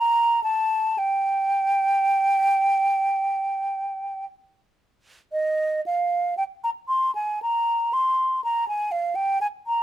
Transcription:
0.00 0.43 A#5 medium
0.44 1.00 A5 medium
0.98 4.25 G5 medium
5.32 5.81 D#5 medium
5.86 6.37 F5 medium
6.37 6.43 G5 medium
6.64 6.70 A#5 medium
6.88 7.13 C6 medium
7.15 7.40 G#5 medium
7.42 7.95 A#5 medium
7.93 8.43 C6 medium
8.44 8.68 A#5 medium
8.68 8.93 G#5 medium
8.92 9.17 F5 medium
9.15 9.40 G5 medium
9.41 9.47 G#5 medium
9.67 9.83 A#5 medium

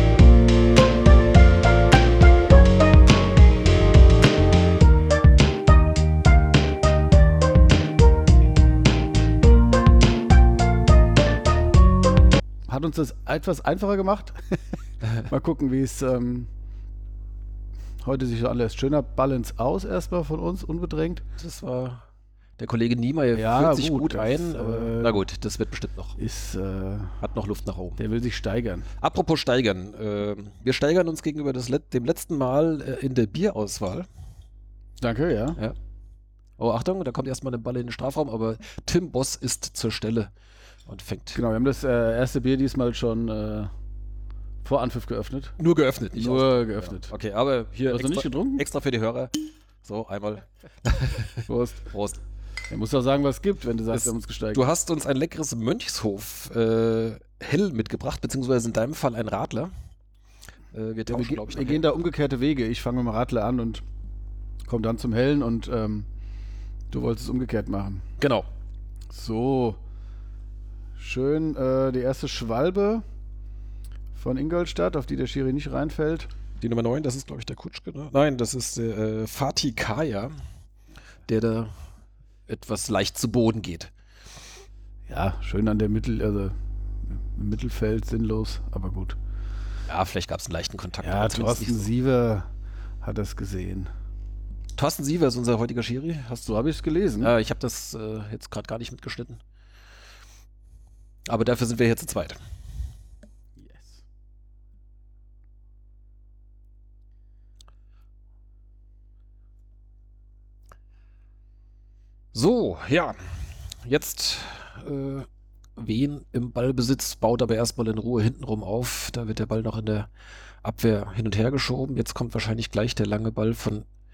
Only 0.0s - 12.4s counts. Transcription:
0.00 0.14 A1 loud
0.00 0.19 D#3 medium
0.00 0.25 D#4 medium
0.00 0.14 F4 medium
0.00 0.15 G4 medium
0.00 0.25 G4 medium
0.00 0.16 A#4 medium
0.00 0.17 D5 medium
0.00 0.76 D5 medium
0.16 1.02 A#1 loud
0.16 2.50 A#3 medium
0.16 2.45 F4 medium
0.16 2.46 A4 medium
0.16 2.46 C5 medium
0.16 kick medium
0.16 ride medium
0.21 2.47 D5 medium
0.48 1.34 F4 medium
0.48 ride medium
0.76 1.07 C5 medium
0.76 1.63 D5 medium
0.76 snare loud
0.76 clap medium
0.76 ride medium
1.06 1.29 A1 medium
1.06 1.20 G4 medium
1.06 1.36 D5 loud
1.06 kick medium
1.06 ride medium
1.20 2.21 A4 medium
1.35 1.58 F2 loud
1.35 1.92 F4 medium
1.35 1.64 F5 loud
1.35 kick medium
1.35 ride medium
1.63 1.86 A1 loud
1.63 2.56 D5 medium
1.63 1.94 F5 loud
1.63 ride medium
1.92 2.21 A#1 loud
1.92 2.56 F4 medium
1.92 2.23 G5 loud
1.92 snare loud
1.92 clap medium
1.92 ride medium
2.21 2.44 D#1 loud
2.21 2.56 A4 medium
2.21 2.52 F5 loud
2.21 kick medium
2.21 ride medium
2.48 3.37 F#1 loud
2.48 3.65 F#3 medium
2.48 3.62 D#4 medium
2.48 3.63 G#4 medium
2.48 3.64 A#4 medium
2.48 2.81 C#5 loud
2.48 kick loud
2.48 ride medium
2.53 3.65 C#5 medium
2.65 ride soft
2.80 3.98 D#4 medium
2.80 4.49 D#5 loud
2.80 ride medium
2.94 kick medium
3.08 3.71 C#5 medium
3.08 snare loud
3.08 clap medium
3.08 ride medium
3.37 3.60 A#1 medium
3.37 3.51 G#4 medium
3.37 kick loud
3.37 ride medium
3.51 3.71 A#4 medium
3.64 3.77 F1 loud
3.64 4.87 F3 medium
3.64 4.78 D#4 medium
3.64 4.79 G4 medium
3.64 4.80 A4 medium
3.64 ride medium
3.69 4.81 D#5 medium
3.80 3.92 G1 medium
3.94 4.06 F1 loud
3.94 5.13 D5 medium
3.94 kick medium
3.94 ride medium
4.09 4.21 A1 medium
4.09 ride soft
4.23 5.09 D#4 medium
4.23 snare loud
4.23 clap medium
4.23 ride medium
4.38 4.49 F1 medium
4.52 4.76 F2 loud
4.52 4.67 G4 medium
4.52 snare soft
4.52 ride medium
4.67 4.87 A4 soft
4.81 5.16 D#2 medium
4.81 5.11 A#4 medium
4.81 kick medium
4.81 closed hi-hat medium
5.10 5.67 D#4 soft
5.10 5.70 D5 loud
5.10 closed hi-hat medium
5.24 5.47 D2 medium
5.24 kick medium
5.38 5.96 G4 soft
5.38 snare loud
5.38 closed hi-hat medium
5.67 5.91 D#2 medium
5.67 6.24 D#4 medium
5.67 6.28 D#5 loud
5.67 kick medium
5.67 closed hi-hat medium
5.96 6.20 D#2 medium
5.96 6.53 G4 medium
5.96 closed hi-hat medium
6.25 6.72 D2 medium
6.25 6.82 D#4 medium
6.25 6.85 F5 loud
6.25 kick medium
6.25 closed hi-hat medium
6.54 7.68 G4 medium
6.54 snare loud
6.54 closed hi-hat medium
6.83 7.06 D2 medium
6.83 7.40 D#4 medium
6.83 7.13 D#5 medium
6.83 snare soft
6.83 closed hi-hat medium
7.12 7.47 D#2 medium
7.12 9.43 D#3 medium
7.12 7.42 D5 medium
7.12 9.43 D5 medium
7.12 kick medium
7.12 closed hi-hat medium
7.41 7.97 D#4 medium
7.41 7.95 C5 medium
7.41 closed hi-hat medium
7.55 7.79 F2 medium
7.55 kick medium
7.70 8.27 G4 soft
7.70 snare medium
7.70 closed hi-hat medium
7.99 8.22 D#2 medium
7.99 8.55 D#4 medium
7.99 8.82 A#4 medium
7.99 kick medium
7.99 closed hi-hat medium
8.27 8.51 A#1 medium
8.27 8.42 F4 medium
8.27 kick medium
8.27 closed hi-hat medium
8.42 8.84 G4 soft
8.56 9.03 A#1 medium
8.56 9.13 D#4 medium
8.56 kick medium
8.56 closed hi-hat medium
8.85 9.49 G4 medium
8.85 snare loud
8.85 closed hi-hat medium
9.14 9.37 A1 medium
9.14 9.49 D#4 medium
9.14 snare soft
9.14 closed hi-hat medium
9.43 9.78 A#1 medium
9.43 11.74 A#3 medium
9.43 9.73 A#4 medium
9.43 11.74 D5 medium
9.43 kick medium
9.43 closed hi-hat medium
9.72 10.28 F4 medium
9.72 10.32 C5 loud
9.72 closed hi-hat medium
9.86 10.10 A1 medium
9.86 kick medium
10.01 10.57 A4 medium
10.01 snare medium
10.01 closed hi-hat medium
10.30 10.53 A#1 medium
10.30 10.86 F4 medium
10.30 10.60 G5 loud
10.30 kick medium
10.30 closed hi-hat medium
10.58 10.82 A#1 medium
10.58 11.15 A4 medium
10.58 10.89 F5 medium
10.58 closed hi-hat medium
10.87 11.34 A1 medium
10.87 11.44 F4 medium
10.87 11.18 D#5 medium
10.87 kick medium
10.87 closed hi-hat medium
11.16 11.80 A4 medium
11.16 11.47 D5 medium
11.16 snare loud
11.16 closed hi-hat medium
11.45 11.68 D#1 medium
11.45 11.80 F4 medium
11.45 12.05 D#5 medium
11.45 snare soft
11.45 closed hi-hat medium
11.74 12.17 F#1 medium
11.74 12.40 F#3 medium
11.74 12.40 C#5 medium
11.74 kick medium
11.74 closed hi-hat medium
12.03 12.40 D#4 soft
12.03 12.17 C5 medium
12.03 closed hi-hat medium
12.17 12.40 G#1 medium
12.17 kick medium
12.32 12.40 A#4 medium
12.32 12.40 C#5 medium
12.32 snare loud
12.32 closed hi-hat medium

